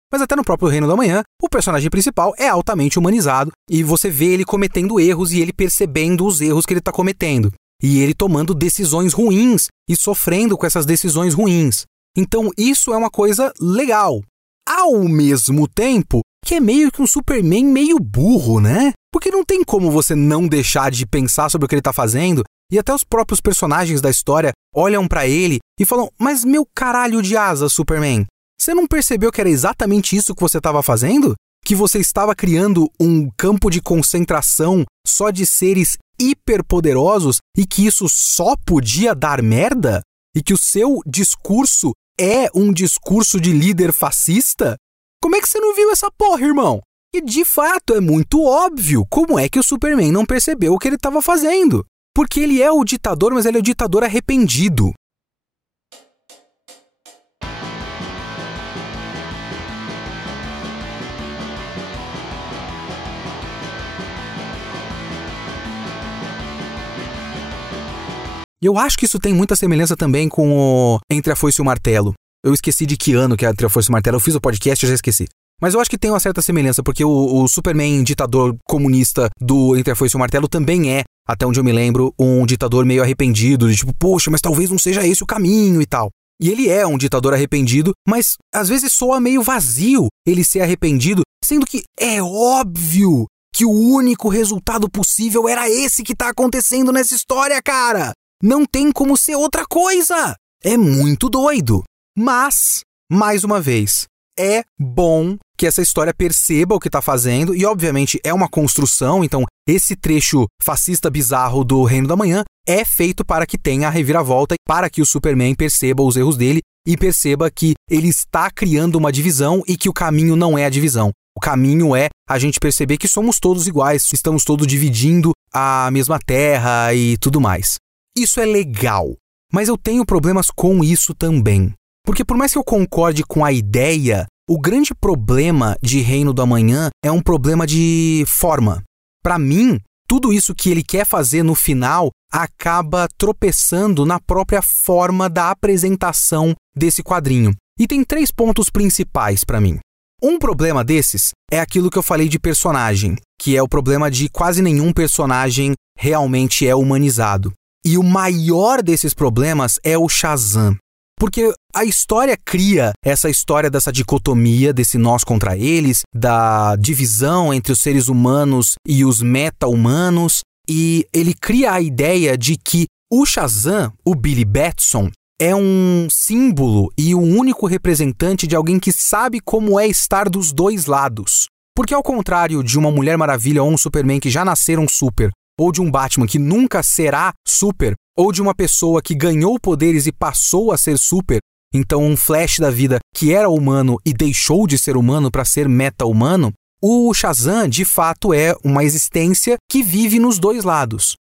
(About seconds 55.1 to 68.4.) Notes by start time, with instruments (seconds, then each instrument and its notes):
55.92 closed hi-hat
56.29 closed hi-hat
56.68 closed hi-hat
57.05 closed hi-hat
57.42 picked electric bass A1, distorted electric guitar A2 E3 A3, kick, open hi-hat
57.62 picked electric bass A1, distorted electric guitar A2 E3 A3, snare
57.80 picked electric bass E1, distorted electric guitar A2 E3 A3, kick, open hi-hat
57.99 picked electric bass F#2, distorted electric guitar A2 E3 A3, snare
58.09 kick
58.18 picked electric bass A1, distorted electric guitar A2 E3 A3, kick, open hi-hat
58.36 picked electric bass A1, distorted electric guitar A2 E3 A3, snare
58.56 picked electric bass F#1, distorted electric guitar A2 E3 A3, kick, open hi-hat
58.74 picked electric bass A1, distorted electric guitar A2 E3 A3, snare
58.93 picked electric bass A1, distorted electric guitar A2 E3 A3, kick, open hi-hat
59.11 picked electric bass E2, distorted electric guitar A2 E3 A3, snare
59.31 picked electric bass A1, distorted electric guitar A2 E3 A3, kick, open hi-hat
59.50 picked electric bass E1, distorted electric guitar A2 E3 A3, snare
59.59 kick
59.68 picked electric bass A2, distorted electric guitar A2 E3 A3, kick, open hi-hat
59.87 picked electric bass A1, distorted electric guitar A2 E3 A3, snare
60.06 picked electric bass A1, distorted electric guitar A2 E3 A3, kick, open hi-hat
60.24 picked electric bass C#2, distorted electric guitar A2 E3 A3, snare
60.43 picked electric bass D2, distorted electric guitar D3 A3 D4, kick, open hi-hat
60.62 picked electric bass D2, distorted electric guitar D3 A3 D4, snare
60.81 picked electric bass A1, distorted electric guitar D3 A3 D4, kick, open hi-hat
60.99 picked electric bass B2, distorted electric guitar D3 A3 D4, snare
61.09 kick
61.18 picked electric bass D2, distorted electric guitar D3 A3 D4, kick, open hi-hat
61.37 picked electric bass D2, distorted electric guitar D3 A3 D4, snare
61.57 picked electric bass B1, distorted electric guitar D3 A3 D4, kick, open hi-hat
61.74 picked electric bass F#2, distorted electric guitar D3 A3 D4, snare
61.94 picked electric bass E1, distorted electric guitar E2 B2 E3, kick, open hi-hat
62.13 picked electric bass B1, distorted electric guitar E2 B2 E3, snare
62.31 picked electric bass E1, distorted electric guitar E2 B2 E3, kick, open hi-hat
62.49 picked electric bass B1, distorted electric guitar E2 B2 E3, snare
62.59 kick
62.69 distorted electric guitar E2 B2 E3, picked electric bass E2, kick, open hi-hat
62.87 picked electric bass E1, distorted electric guitar E2 B2 E3, snare
63.05 picked electric bass E1, distorted electric guitar E2 B2 E3, kick, open hi-hat
63.23 picked electric bass E1, distorted electric guitar E2 B2 E3, snare
63.42 picked electric bass A1, distorted electric guitar A2 E3 A3, kick, open hi-hat
63.60 picked electric bass A1, distorted electric guitar A2 E3 A3, snare
63.78 picked electric bass E1, distorted electric guitar A2 E3 A3, kick, open hi-hat
63.97 picked electric bass F#2, distorted electric guitar A2 E3 A3, snare
64.07 kick
64.16 picked electric bass A1, distorted electric guitar A2 E3 A3, kick, open hi-hat
64.34 picked electric bass A1, distorted electric guitar A2 E3 A3, snare
64.53 picked electric bass F#1, distorted electric guitar A2 E3 A3, kick, open hi-hat
64.70 picked electric bass A1, distorted electric guitar A2 E3 A3, snare
64.89 picked electric bass A1, distorted electric guitar A2 E3 A3, kick, open hi-hat
65.07 picked electric bass E2, distorted electric guitar A2 E3 A3, snare
65.27 picked electric bass A1, distorted electric guitar A2 E3 A3, kick, open hi-hat
65.45 picked electric bass E1, distorted electric guitar A2 E3 A3, snare
65.55 kick
65.64 distorted electric guitar A2 E3 A3, picked electric bass A2, kick, open hi-hat
65.83 picked electric bass A1, distorted electric guitar A2 E3 A3, snare
66.01 picked electric bass A1, distorted electric guitar A2 E3 A3, kick, open hi-hat
66.20 picked electric bass A1, distorted electric guitar A2 E3 A3, snare
66.38 picked electric bass D2, distorted electric guitar D3 A3 D4, kick, open hi-hat
66.57 picked electric bass D2, distorted electric guitar D3 A3 D4, snare
66.76 picked electric bass A1, distorted electric guitar D3 A3 D4, kick, open hi-hat
66.96 picked electric bass B2, distorted electric guitar D3 A3 D4, snare
67.05 kick
67.14 picked electric bass D2, distorted electric guitar D3 A3 D4, kick, open hi-hat
67.33 picked electric bass D2, distorted electric guitar D3 A3 D4, snare
67.51 picked electric bass B1, distorted electric guitar D3 A3 D4, kick, open hi-hat
67.70 picked electric bass D2, distorted electric guitar D3 A3 D4, snare
67.88 picked electric bass E1, distorted electric guitar E2 B2 E3, kick, open hi-hat
68.07 picked electric bass B1, distorted electric guitar E2 B2 E3, snare
68.25 picked electric bass E1, distorted electric guitar E2 B2 E3, kick, open hi-hat